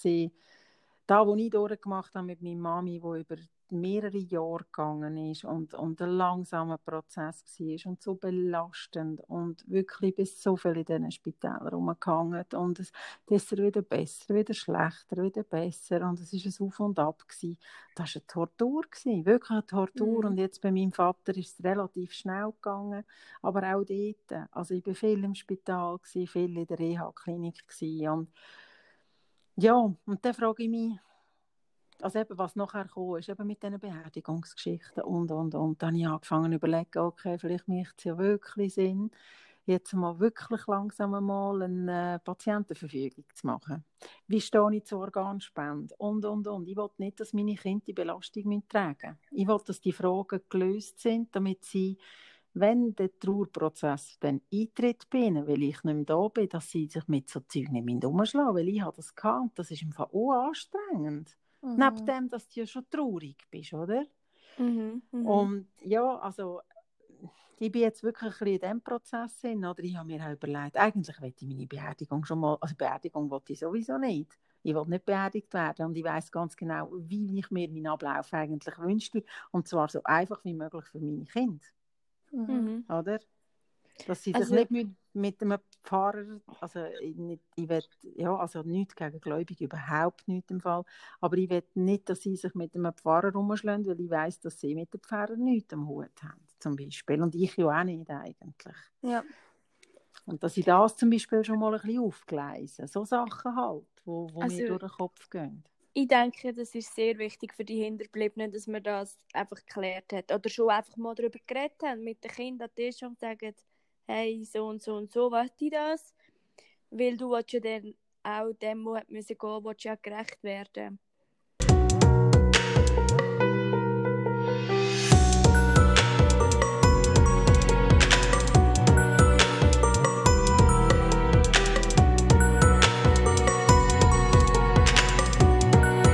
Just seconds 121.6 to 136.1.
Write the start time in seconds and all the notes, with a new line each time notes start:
Already playing: B2 F#3 C#4 F#4
121.62 closed hi-hat
121.67 B1 B2 F#3 D4 F#4, kick, closed hi-hat
121.90 B2, closed hi-hat
122.01 B2 A#4, kick, closed hi-hat
122.33 B1 B4, kick, closed hi-hat
122.55 A#4, clap, closed hi-hat
122.76 B1 B4, kick
122.87 closed hi-hat
122.97 A#4
123.09 D3, closed hi-hat
123.19 cross-stick
123.38 B2 G3 E4 G4 B4
123.73 A#4
124.05 B4
124.26 A#4, reverse cymbal
124.48 B4
124.69 G4
125.10 B1 B2 F#3 B3 D4 F#4, kick, closed hi-hat, crash
125.33 closed hi-hat
125.44 B1 A#4, kick, closed hi-hat
125.55 F#6
125.76 B1 B4 E6, kick, closed hi-hat
125.97 B2 A#4, clap, closed hi-hat
126.19 B1 B4, kick
126.30 closed hi-hat
126.40 F#2 A#4 D6
126.52 B1, closed hi-hat
126.62 C#6, cross-stick
126.81 F#1 B2 F#3 C#4 F#4 B4 B5, kick, closed hi-hat
127.04 F#2, closed hi-hat
127.16 E1 A#4, kick, closed hi-hat
127.26 C#6
127.37 G1
127.47 F#1 B4, kick, closed hi-hat
127.55 closed hi-hat
127.62 closed hi-hat
127.69 A#4, closed hi-hat
127.90 F#1 B4, kick
128.01 clap, closed hi-hat
128.12 B5, clap
128.23 closed hi-hat
128.33 A#1 D6, cross-stick, closed hi-hat
128.40 closed hi-hat
128.45 F#1, closed hi-hat
128.53 B1 B2 F#3 D4 F#4, kick, closed hi-hat
128.75 B2, closed hi-hat
128.87 B2 A#4, kick, closed hi-hat
128.97 F#6
129.19 B1 B4 E6, kick, closed hi-hat
129.40 A#4, clap, closed hi-hat
129.62 B1 B4, kick
129.73 closed hi-hat
129.83 A#4 D6
129.94 D3, closed hi-hat
130.04 C#6, cross-stick
130.24 E1 B2 E3 G3 B3 E4 G4 B4 B5, kick, closed hi-hat
130.47 E2, closed hi-hat
130.59 E1 A#4, kick, closed hi-hat
130.69 E6
130.90 E1 B4, kick, cross-stick, closed hi-hat
131.12 A#4, closed hi-hat
131.23 B1
131.33 E1 B4, kick
131.44 closed hi-hat
131.55 G4, clap
131.66 closed hi-hat
131.76 cross-stick, closed hi-hat
131.83 closed hi-hat
131.90 closed hi-hat
131.96 B1 B2 F#3 B3 D4 F#4, kick, closed hi-hat
132.18 closed hi-hat
132.30 B1 A#4, kick, closed hi-hat
132.40 F#6
132.62 B1 B4 E6, kick, closed hi-hat
132.83 B2 A#4, clap, closed hi-hat
133.05 B1 B4, kick
133.16 closed hi-hat
133.26 F#2 A#4 D6
133.37 B1, closed hi-hat
133.47 C#6, cross-stick
133.67 F#1 B2 F#3 C#4 F#4 B4 B5, kick, closed hi-hat
133.90 F#2, closed hi-hat
134.01 E1 A#4, kick, closed hi-hat
134.12 C#6
134.23 G1
134.33 F#1 B4, kick, closed hi-hat
134.40 closed hi-hat
134.47 closed hi-hat
134.55 A#4, closed hi-hat
134.76 F#1 B4, kick
134.87 clap, closed hi-hat
134.97 B5, clap
135.09 closed hi-hat
135.19 A#1 D6, cross-stick, closed hi-hat
135.26 closed hi-hat
135.30 F#1, closed hi-hat
135.38 B1 B2 F#3 D4 F#4, kick, closed hi-hat
135.61 B2, closed hi-hat
135.73 B2 A#4, kick, closed hi-hat
135.83 F#6
136.04 B1 B4 E6, kick, closed hi-hat